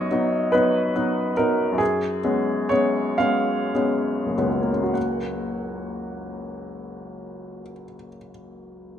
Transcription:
0.00 1.72 F#2 soft
0.00 0.11 F#3 soft
0.00 0.12 B3 soft
0.00 0.12 D#4 soft
0.00 0.52 C#5 medium
0.00 1.82 D#5 medium
0.11 0.49 F#3 soft
0.11 0.49 B3 soft
0.11 0.50 D#4 soft
0.52 0.91 F#3 soft
0.52 0.91 B3 soft
0.52 0.91 D#4 soft
0.52 1.36 B4 medium
0.95 1.33 F#3 soft
0.95 1.33 B3 soft
0.95 1.33 D#4 soft
1.37 1.76 F#3 soft
1.37 1.76 B3 soft
1.37 1.77 D#4 soft
1.37 1.80 A#4 medium
1.72 2.19 F#2 soft
1.78 2.70 G#4 medium
2.24 2.66 G#3 soft
2.24 2.67 B3 soft
2.24 2.67 C#4 soft
2.69 3.16 G#3 soft
2.69 3.16 B3 soft
2.69 3.16 C#4 soft
2.69 3.19 C#5 medium
3.18 3.71 G#3 soft
3.18 3.71 B3 soft
3.18 3.71 C#4 soft
3.18 4.94 F5 medium
3.75 4.34 G#3 soft
3.75 4.34 B3 soft
3.75 4.34 C#4 soft
4.27 7.61 F#1 soft
4.38 7.72 C#2 soft
4.38 4.91 G#3 soft
4.38 4.91 B3 soft
4.38 4.71 C#4 soft
4.49 7.84 F#3 soft
4.61 7.95 A#3 soft
4.72 8.07 C#4 soft
4.83 8.18 F#4 soft
4.94 8.28 F#5 soft

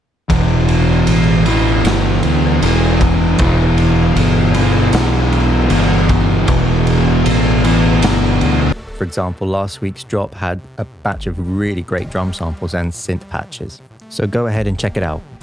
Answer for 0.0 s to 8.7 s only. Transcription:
0.29 1.03 E1 loud
0.29 1.47 E2 medium
0.29 1.43 B2 medium
0.29 1.45 E3 medium
0.29 kick loud
0.29 ride medium
0.68 ride medium
1.07 1.80 A1 medium
1.07 ride medium
1.46 2.61 E2 medium
1.46 2.60 B2 medium
1.46 2.63 E3 medium
1.46 ride medium
1.84 2.19 G1 medium
1.84 snare loud
1.84 ride medium
2.23 2.59 D2 medium
2.23 ride medium
2.62 3.35 E1 medium
2.62 3.39 E2 medium
2.62 3.37 B2 medium
2.62 3.41 E3 medium
2.62 ride medium
3.01 kick medium
3.01 ride medium
3.38 4.12 E1 medium
3.38 4.57 E2 medium
3.38 4.53 B2 medium
3.38 4.55 E3 loud
3.38 kick loud
3.38 ride medium
3.78 ride medium
4.16 4.89 G1 medium
4.16 ride medium
4.54 5.70 E2 medium
4.54 5.70 B2 medium
4.54 5.72 E3 medium
4.54 ride medium
4.93 5.67 B1 medium
4.93 snare loud
4.93 ride medium
5.32 ride medium
5.70 6.44 G1 medium
5.70 6.47 E2 medium
5.70 6.47 B2 medium
5.70 6.49 E3 medium
5.70 ride medium
6.09 kick medium
6.09 ride medium
6.47 7.22 E1 medium
6.47 7.65 E2 medium
6.47 7.62 B2 medium
6.47 7.64 E3 medium
6.47 kick loud
6.47 ride medium
6.87 ride medium
7.26 7.99 A1 medium
7.26 ride medium
7.64 8.72 E2 medium
7.64 8.72 B2 medium
7.64 8.72 E3 medium
7.64 ride medium
8.02 8.39 G1 medium
8.02 snare loud
8.02 ride loud
8.41 8.72 D2 medium
8.41 ride medium

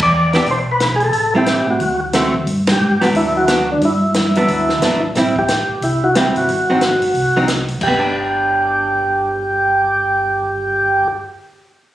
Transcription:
0.00 0.43 E2 medium
0.00 0.33 D5 loud
0.00 kick medium
0.33 0.46 E3 soft
0.33 0.46 B3 medium
0.33 0.46 D4 medium
0.33 0.47 G4 medium
0.33 0.48 D5 medium
0.33 snare soft
0.33 open hi-hat soft
0.46 1.10 B1 medium
0.46 open hi-hat soft
0.51 0.59 C5 medium
0.71 0.93 B4 medium
0.80 snare medium
0.80 closed hi-hat medium
0.96 1.03 G#4 medium
1.00 open hi-hat soft
1.04 1.34 A4 loud
1.13 1.63 A1 medium
1.13 open hi-hat soft
1.35 1.78 G3 medium
1.35 1.79 C4 medium
1.35 1.79 E4 medium
1.35 1.67 G4 medium
1.46 snare medium
1.46 closed hi-hat medium
1.67 1.79 A2 medium
1.67 2.00 F#4 medium
1.80 2.44 D2 medium
1.80 open hi-hat soft
2.13 2.33 D3 medium
2.13 2.33 A3 medium
2.13 2.33 C4 medium
2.13 2.33 F#4 medium
2.13 snare medium
2.13 closed hi-hat medium
2.34 kick medium
2.46 2.78 G2 medium
2.46 open hi-hat soft
2.67 snare medium
2.67 ride medium
2.72 3.04 G4 medium
2.80 3.12 G#2 medium
3.01 3.45 F#3 medium
3.01 3.45 B3 medium
3.01 3.46 D4 medium
3.01 3.09 F#4 medium
3.01 snare soft
3.01 open hi-hat soft
3.13 3.77 D2 medium
3.13 3.37 E4 loud
3.13 open hi-hat soft
3.37 3.70 F#4 loud
3.48 3.66 F#3 medium
3.48 3.67 B3 medium
3.48 3.67 D4 medium
3.48 snare medium
3.48 closed hi-hat medium
3.72 3.82 D4 medium
3.81 4.44 G2 medium
3.81 open hi-hat soft
3.85 5.00 E4 medium
4.14 snare medium
4.14 closed hi-hat medium
4.35 4.80 F#3 medium
4.35 4.80 B3 medium
4.35 4.80 D4 medium
4.35 open hi-hat soft
4.48 4.79 D2 medium
4.48 open hi-hat soft
4.69 snare soft
4.81 5.12 G#1 medium
4.81 5.01 F#3 medium
4.81 5.01 B3 medium
4.81 5.01 D4 medium
4.81 snare medium
4.81 closed hi-hat medium
5.15 5.65 A1 medium
5.15 5.34 G3 medium
5.15 5.35 C4 medium
5.15 5.35 E4 medium
5.15 snare soft
5.15 open hi-hat soft
5.36 5.85 G4 medium
5.36 kick medium
5.48 snare medium
5.48 closed hi-hat medium
5.69 5.76 A1 soft
5.81 6.31 C2 medium
5.81 6.04 E4 medium
5.81 open hi-hat soft
6.04 6.15 F#4 medium
6.15 6.49 G3 medium
6.15 6.49 C4 medium
6.15 6.49 E4 medium
6.15 6.26 G4 medium
6.15 snare medium
6.15 closed hi-hat medium
6.35 6.47 G1 medium
6.35 7.45 F#4 loud
6.35 open hi-hat soft
6.48 6.98 G#1 medium
6.48 open hi-hat soft
6.70 6.81 F#3 medium
6.70 6.81 C4 medium
6.70 6.81 D#4 medium
6.81 snare medium
6.81 closed hi-hat soft
7.02 7.14 G1 medium
7.02 open hi-hat soft
7.14 7.78 C2 medium
7.14 open hi-hat soft
7.37 7.48 F#3 medium
7.37 7.48 C4 medium
7.37 7.48 D#4 medium
7.48 snare medium
7.48 closed hi-hat medium
7.68 open hi-hat soft
7.81 11.05 G1 medium
7.81 11.08 G4 medium
7.81 kick medium
7.81 crash medium
7.88 11.16 B3 medium
7.99 11.27 D4 medium

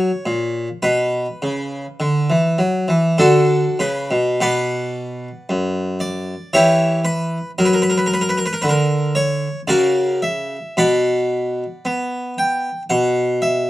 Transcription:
0.00 0.66 C#5 medium
0.26 0.67 A#2 soft
0.82 1.26 B2 medium
0.82 2.83 B4 medium
1.42 1.85 C#3 soft
2.00 2.28 D3 medium
2.30 2.58 E3 soft
2.58 2.87 F#3 soft
2.88 3.17 E3 soft
3.18 3.63 D3 soft
3.18 3.77 D4 soft
3.18 3.77 F#4 medium
3.18 3.80 A4 medium
3.79 4.09 C#3 soft
3.79 4.41 B4 medium
4.11 4.39 B2 soft
4.41 5.28 B2 medium
4.41 5.99 B4 medium
4.41 5.99 D5 medium
4.41 6.02 F#5 medium
5.49 6.33 F#2 soft
6.00 6.53 D5 medium
6.53 7.37 E3 soft
6.53 7.03 E4 medium
6.53 7.03 G4 medium
6.53 6.98 C#5 medium
7.05 7.50 B4 medium
7.58 8.42 F#3 medium
7.58 7.66 A#4 medium
7.65 7.74 B4 medium
7.73 7.82 A#4 medium
7.82 7.90 B4 medium
7.90 7.98 A#4 medium
7.98 8.06 B4 medium
8.06 8.14 A#4 medium
8.14 8.21 B4 medium
8.21 8.29 A#4 medium
8.29 8.37 B4 medium
8.38 8.45 A#4 medium
8.46 8.53 B4 medium
8.53 8.61 A#4 medium
8.62 9.47 D3 medium
8.62 8.69 B4 medium
8.69 9.16 A#4 medium
9.15 9.59 C#5 medium
9.68 10.56 C#3 medium
9.68 10.19 F#4 medium
9.68 10.19 A#4 medium
9.68 10.22 D5 medium
10.22 10.78 E5 medium
10.77 11.63 B2 medium
10.77 12.34 D5 medium
10.77 12.34 F#5 medium
10.77 12.37 B5 loud
11.85 12.69 B3 medium
12.38 12.82 G5 medium
12.90 13.70 B2 medium
12.90 13.42 F#5 medium
13.42 13.70 E5 medium

